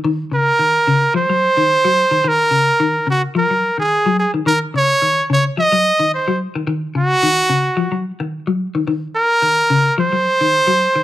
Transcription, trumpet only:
X:1
M:4/4
L:1/16
Q:"Swing 16ths" 1/4=109
K:Ebdor
V:1 name="Trumpet"
z2 B6 c8 | B6 G2 B3 A3 A2 | B2 d4 d2 e4 c2 z2 | z2 G8 z6 |
z2 B6 c8 |]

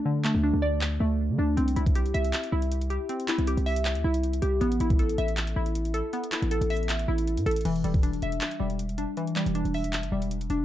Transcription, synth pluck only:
X:1
M:4/4
L:1/8
Q:1/4=158
K:Em
V:1 name="Synth pluck"
[D,A,Dd] A, D d2 A,2 D | C E G e2 E2 G | C E G e2 E2 G | B, E A e2 E2 A |
B, E A e2 E2 A | E, G, D e2 G,2 D | E, G, D e2 G,2 D |]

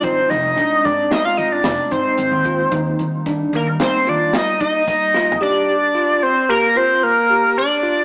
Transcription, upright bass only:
X:1
M:5/4
L:1/16
Q:1/4=112
K:Fdor
V:1 name="Upright bass" clef=bass
A,,,2 F,,,2 z2 A,,2 z2 A,,2 F,,, z A,, z A,,, E,,3 | E,,2 E,4 E,2 z2 E,2 z8 | z16 z4 |]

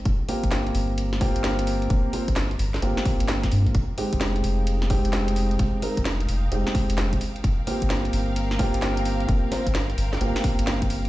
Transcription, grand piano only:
X:1
M:4/4
L:1/16
Q:"Swing 16ths" 1/4=130
K:Cphr
V:1 name="Grand piano"
z2 [B,CFG]8 [B,CFG]6- | [B,CFG]2 [B,CFc] z4 z [B,CFG]8 | z2 [A,CEG]8 [A,CEG]6- | [A,CEG]2 [A,CEB] z4 z [A,CEG]6 z2 |
z2 [B,CFG]8 [B,CFG]6- | [B,CFG]2 [B,CFc] z4 z [B,CFG]8 |]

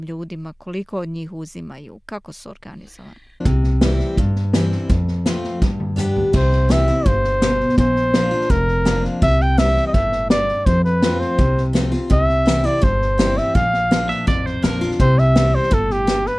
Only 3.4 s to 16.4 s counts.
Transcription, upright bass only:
X:1
M:4/4
L:1/8
Q:1/4=166
K:C
V:1 name="Upright bass" clef=bass
C,,4 G,,4 | F,,4 G,,4 | C,,4 G,,,4 | _B,,,4 F,,,4 |
C,,4 G,,,4 | F,,4 C,,4 | C,,4 G,,,4 | _B,,,4 A,,,2 B,,,2 |
C,,4 G,,,4 |]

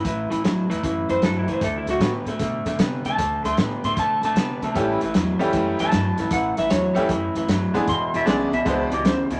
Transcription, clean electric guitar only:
X:1
M:4/4
L:1/8
Q:"Swing" 1/4=153
K:Amix
V:1 name="Clean electric guitar" clef=bass
[A,,E,] [A,,E,] [A,,F,] [A,,E,] [A,,E,] [A,,E,] [A,,F,] [A,,E,] | [D,A,] [D,A,] [D,B,] [D,A,] [D,A,] [D,A,] [D,B,] [D,A,] | [D,A,] [D,A,] [D,B,] [D,A,] [D,A,] [D,A,] [D,B,] [D,A,] | [A,,E,] [A,,E,] [A,,F,] [A,,E,] [A,,E,] [A,,E,] [A,,F,] [A,,E,] |
[A,,E,] [A,,E,] [A,,F,] [A,,E,] [A,,E,] [A,,E,] [A,,F,] [A,,E,] | [E,,B,,] [E,,B,,] [E,,C,] [E,,B,,] [E,,B,,] [E,,B,,] [E,,C,] [E,,B,,] |]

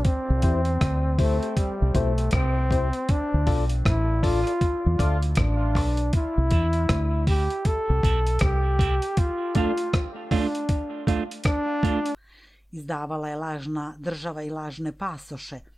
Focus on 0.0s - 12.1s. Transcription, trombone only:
X:1
M:4/4
L:1/8
Q:"Swing 16ths" 1/4=79
K:C
V:1 name="Trombone"
C3 A, G, A, C2 | D z E F2 z D2 | E3 G A2 G2 | F F z D2 z D2 |]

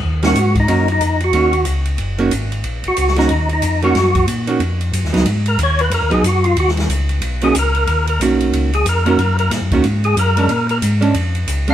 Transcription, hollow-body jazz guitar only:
X:1
M:4/4
L:1/8
Q:"Swing" 1/4=184
K:Ebm
V:1 name="Hollow-body jazz guitar"
z [E,B,DG] z2 [E,B,DG] z3 | [E,B,DG] z4 [E,B,DG] z2 | z3 [E,B,DG] z3 [E,B,DG] | z3 [E,B,DG] z3 [G,CE] |
z4 z [G,CE] z2 | z4 z [E,B,DG] z2 | z2 [E,B,DG]3 z2 [E,B,DG] | z3 [E,B,DG] z3 [A,D=D] |
z3 [A,^C=D] z3 [A,CD] |]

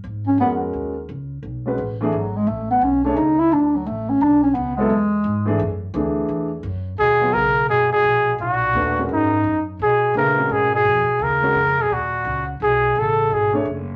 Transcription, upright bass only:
X:1
M:4/4
L:1/8
Q:"Swing" 1/4=172
K:Blyd
V:1 name="Upright bass" clef=bass
G,,2 E,,2 D,,2 C,,2 | B,,,2 =A,,,2 G,,,2 A,,,2 | B,,,2 C,,2 =D,,2 =A,,,2 | B,,,2 C,,2 =E,,2 G,,2 |
F,,2 =D,,2 =E,,2 F,,2 | D,,2 B,,,2 F,,,2 A,,,2 | B,,,2 D,,2 G,,2 F,,2 | B,,2 A,,2 G,,2 E,, z |
D,,2 E,,2 D,,2 C,,2 | B,,,2 =A,,,2 G,,,2 F,,,2 |]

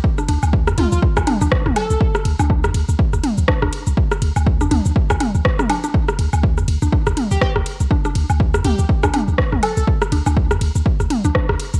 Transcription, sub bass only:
X:1
M:4/4
L:1/16
Q:"Swing 16ths" 1/4=122
K:Dm
V:1 name="Sub bass" clef=bass
z2 D,, D,,2 F,, D,, D,, z D,, z D,, z D,, z C,, | z2 D,, D,,2 F,, D,, D,, z D,, z D,, z D,, z C,, | z2 D,, D,,2 F,, D,, D,, z D,, z D,, z4 | z2 D,, D,,2 F,, D,, D,, z D,, z D,, z D,, z C,, |
z2 D,, D,,2 F,, D,, D,, z D,, z D,, z D,, z C,, | z2 D,, D,,2 F,, D,, D,, z D,, z D,, z D,, z C,, |]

